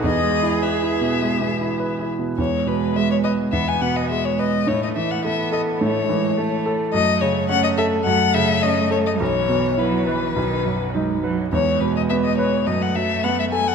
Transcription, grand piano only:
X:1
M:4/4
L:1/8
Q:1/4=105
K:E
V:1 name="Grand piano" clef=bass
(3E,, G, E (3B E B,, (3G, B,, E (3B E B,, | E,, B,, G, B E,, B,, G, B | A,, E, A, A A,, E, A, A | F,, C, C A F,, C, C A |
B,,, B,, E B B,,, F,, D B | E,, B,, B, B F,, F, B, A |]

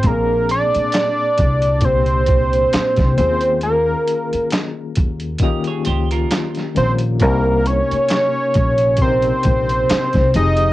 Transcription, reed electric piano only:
X:1
M:4/4
L:1/16
Q:"Swing 16ths" 1/4=67
K:Cphr
V:1 name="Reed electric piano"
[B,,B,C=DA]6 z2 [B,,B,CDG]4- [B,,B,CDG] z [E,B,_DFA]2- | [E,B,DFA]4 z4 [E,B,DFG]4- [E,B,DFG] z [E,B,DFB]2 | [C,B,EGB]6 z2 [C,CDEGB]4- [C,CDEGB] z [F,CEGA]2 |]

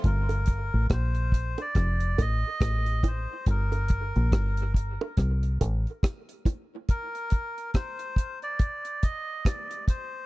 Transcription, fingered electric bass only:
X:1
M:4/4
L:1/16
Q:"Swing 16ths" 1/4=70
K:Gm
V:1 name="Fingered electric bass" clef=bass
G,,,3 A,,, B,,,3 z F,,,2 A,,, z A,,,3 z | G,,,3 B,,, G,,,3 z C,,2 A,,, z4 z | z16 |]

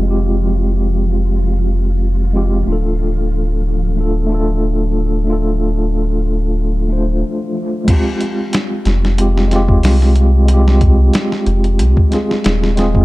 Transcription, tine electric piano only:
X:1
M:4/4
L:1/8
Q:"Swing 16ths" 1/4=92
K:Fdor
V:1 name="Tine electric piano"
[A,CFG]6- [A,CFG] [A,CFG] | [=A,DF=A]4 [A,DFA] [A,DFA]3 | [=A,DF=A]4- [A,DFA] [A,DFc] z2 | [A,CFG]4 [A,CFG] [A,CFG]3 |
[A,CFG]4- [A,CFG] [A,CFA]2 [A,CFA] |]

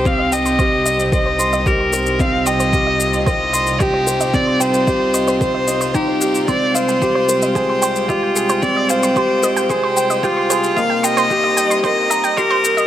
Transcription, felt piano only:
X:1
M:4/4
L:1/8
Q:1/4=112
K:Cm
V:1 name="Felt piano"
C g G e c c' G c | C g G e c c' G c | C g G e c e E G | C f G c A g G A |
C f G c A g G A | B, g G e B b G B |]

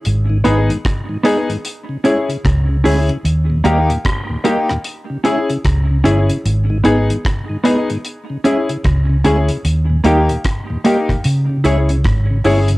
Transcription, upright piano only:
X:1
M:4/4
L:1/16
Q:"Swing 16ths" 1/4=75
K:C#dor
V:1 name="Upright piano"
z2 [B,DG] z3 [B,DG] z3 [CEG] z3 [CEG] z | z2 [A,D=G] z3 [A,DG] z3 [CE^G] z3 [CEG] z | z2 [B,DG] z3 [B,DG] z3 [CEG] z3 [CEG] z | z2 [A,D=G] z3 [A,DG] z3 [CE^G] z3 [CEG] z |]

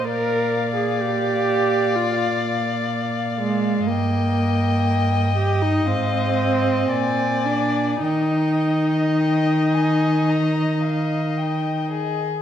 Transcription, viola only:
X:1
M:4/4
L:1/16
Q:1/4=60
K:Eb
V:1 name="Viola"
B3 A G4 F2 z4 A,2 | B,6 G E C6 D2 | E12- E2 z2 |]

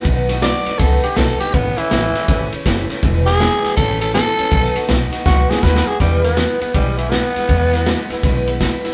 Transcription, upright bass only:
X:1
M:4/4
L:1/8
Q:"Swing" 1/4=161
K:E
V:1 name="Upright bass" clef=bass
B,,,3 z C,, z B,,, z | A,,, z A,,, z G,,, z F,,, z | E,,,3 z A,,,3 z | B,,, z B,,, z C,, z D,, z |
E,,3 z B,,,3 z | E,,3 z B,,,3 z |]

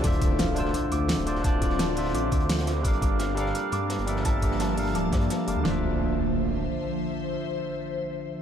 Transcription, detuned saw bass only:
X:1
M:4/4
L:1/16
Q:1/4=171
K:Dm
V:1 name="Detuned saw bass" clef=bass
D,,,8 z2 D,,3 D,,,3 | D,,,6 D,,,2 A,,,2 D,,2 D,,4 | G,,,8 z2 G,,3 G,,,3 | G,,,6 G,,,2 D,,,2 G,,2 z2 F,,, D,, |
D,,,12 z4 | z16 |]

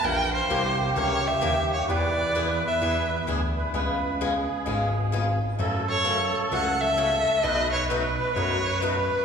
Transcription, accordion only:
X:1
M:4/4
L:1/8
Q:"Swing" 1/4=130
K:Emix
V:1 name="Accordion"
^A2 =G6 | B6 G B | B2 G4- G z | A8 |
B8 |]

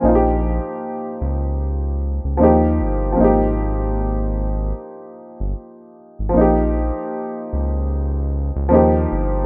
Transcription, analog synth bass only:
X:1
M:4/4
L:1/16
Q:"Swing 16ths" 1/4=76
K:Bbdor
V:1 name="Analog synth bass" clef=bass
B,,,3 z3 D,,4- D,, D,, E,,2 G,,,2 | A,,,8 z3 G,,, z3 A,,, | B,,,3 z3 D,,4- D,, D,, E,,2 G,,,2 |]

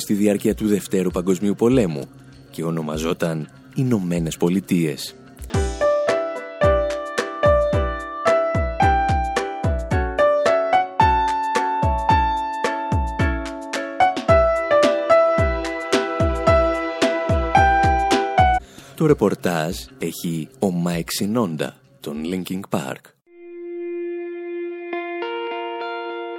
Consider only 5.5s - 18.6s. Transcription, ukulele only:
X:1
M:4/4
L:1/8
Q:"Swing 16ths" 1/4=110
K:Glyd
V:1 name="Ukulele"
[DEGB]2 [DEGB] [DEB] [DEGB]2 [DEGB] [DEB] | [DEGB]2 [DEGB] [DEB] [DEGB]2 [DEGB] [DEB] | [CFAc]2 [CFAc] [CFc] [CFAc]2 [CFAc] [CEc] | [CEAc]2 [CEAc]2 [CEAc]2 [CEAc] [CEc] |
[EGBe]2 [EGBe] [EBe] [EGBe]2 [EGBe] [EBe] | [EGBe]2 [EGBe] [EBe] [EGBe]2 [EGBe] [EBe] |]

